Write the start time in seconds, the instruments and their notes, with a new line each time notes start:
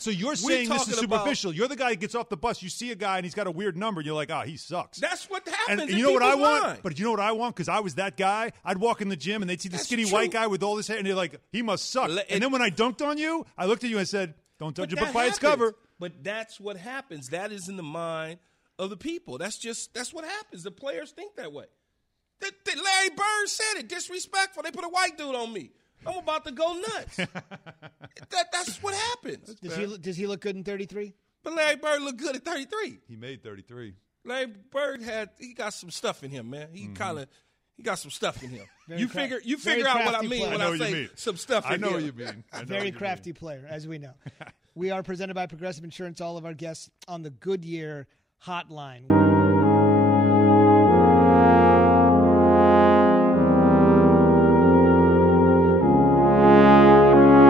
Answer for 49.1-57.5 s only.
Already playing: tuba G2, trombone D#3, trombone section C#4, french horn section D#4, flugelhorn A#4
49.63 tuba G#2, flugelhorn G#4
50.47 trombone G#3
50.87 tuba F2, trombone A#3, trombone section C4, french horn section F4
52.12 trombone G#3
53.34 tuba E2, trombone G3, french horn section G4, flugelhorn A#4
54.60 tuba F2, trombone section C4
55.81 tuba C#2, trombone G#3, trombone section C#4, french horn section F4, flugelhorn G#4
57.14 trombone C#4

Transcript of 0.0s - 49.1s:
So you're We're saying this is talking about- superficial. You're the guy that gets off the bus. You see a guy and he's got a weird number, and you're like, ah, he sucks. That's what happens. and in you know what I want? mind. But you know what I want? Because I was that guy. I'd walk in the gym and they'd see the That's skinny true. white guy with all this hair, and they're like, he must suck. and then when I dunked on you, I looked at you and said, don't judge But a book by its cover. But that's what happens. That is in the mind of the people. That's just that's what happens. The players think that way. That, that Larry Bird said it. Disrespectful. They put a white dude on me. I'm about to go nuts. that that's what happens. Does he does he look good in 33? But Larry Bird looked good at 33. He made 33. Larry Bird had he got some stuff in him, man. He mm-hmm. kind of he got some stuff in him. Very you cra- figure you figure out what I mean player. when I I, know what you say mean. some stuff. I in know him. what you mean. I know Very what you crafty player, as we know. we are presented by Progressive Insurance. All of our guests on the Goodyear Hotline.